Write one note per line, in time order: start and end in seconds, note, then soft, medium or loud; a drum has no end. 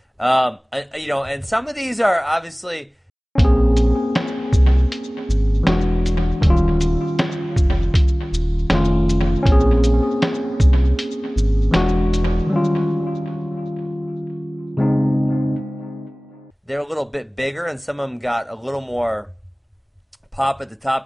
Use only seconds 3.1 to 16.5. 3.35 3.93 A#1 loud
3.35 5.62 A#3 medium
3.35 5.61 C#4 medium
3.35 kick loud
3.35 closed hi-hat medium
3.41 5.64 C4 medium
3.41 5.65 G#4 medium
3.77 closed hi-hat soft
3.77 shaker soft
4.15 snare loud
4.15 closed hi-hat medium
4.53 4.86 C2 medium
4.53 kick medium
4.53 shaker soft
4.92 closed hi-hat loud
5.29 5.62 G#1 medium
5.29 shaker soft
5.63 6.33 E1 medium
5.63 6.40 E3 medium
5.63 6.41 G#3 medium
5.63 6.42 D4 medium
5.63 snare medium
5.67 6.43 F#4 medium
5.67 closed hi-hat medium
6.06 closed hi-hat soft
6.06 shaker soft
6.41 6.97 D#1 loud
6.41 8.65 D#3 medium
6.41 8.67 G3 medium
6.41 kick medium
6.41 closed hi-hat medium
6.47 8.68 C#4 medium
6.47 8.70 F4 medium
6.81 closed hi-hat soft
6.81 shaker soft
7.19 snare loud
7.19 closed hi-hat medium
7.56 7.90 F1 medium
7.56 kick medium
7.56 shaker soft
7.94 kick loud
7.94 closed hi-hat loud
8.32 8.65 D#1 medium
8.32 shaker soft
8.70 9.36 F1 loud
8.70 9.46 D#3 medium
8.70 9.46 A3 medium
8.70 9.42 C#4 medium
8.70 snare loud
8.70 closed hi-hat medium
8.74 9.48 F4 medium
9.09 closed hi-hat soft
9.09 shaker soft
9.43 10.00 A#1 loud
9.43 11.70 A#3 medium
9.43 11.68 C#4 medium
9.43 kick loud
9.43 closed hi-hat medium
9.49 11.71 C4 medium
9.49 11.73 G#4 medium
9.84 closed hi-hat soft
9.84 shaker soft
10.22 snare loud
10.22 closed hi-hat medium
10.60 10.93 C2 medium
10.60 kick medium
10.60 shaker soft
10.99 closed hi-hat medium
11.36 11.69 G#1 loud
11.36 shaker medium
11.71 12.40 E1 medium
11.71 12.48 E3 medium
11.71 12.49 G#3 medium
11.71 12.50 D4 medium
11.71 snare medium
11.71 closed hi-hat medium
11.76 12.51 F#4 medium
12.14 closed hi-hat soft
12.14 shaker soft
12.47 14.72 D#3 medium
12.47 14.73 G3 medium
12.53 14.75 C#4 medium
12.53 14.76 F4 medium
14.77 15.53 C#3 medium
14.77 15.54 G#3 medium
14.77 15.54 C4 medium
14.81 15.55 D#4 medium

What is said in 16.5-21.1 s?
they're a little bit bigger, and some of them got a little more pop at the top.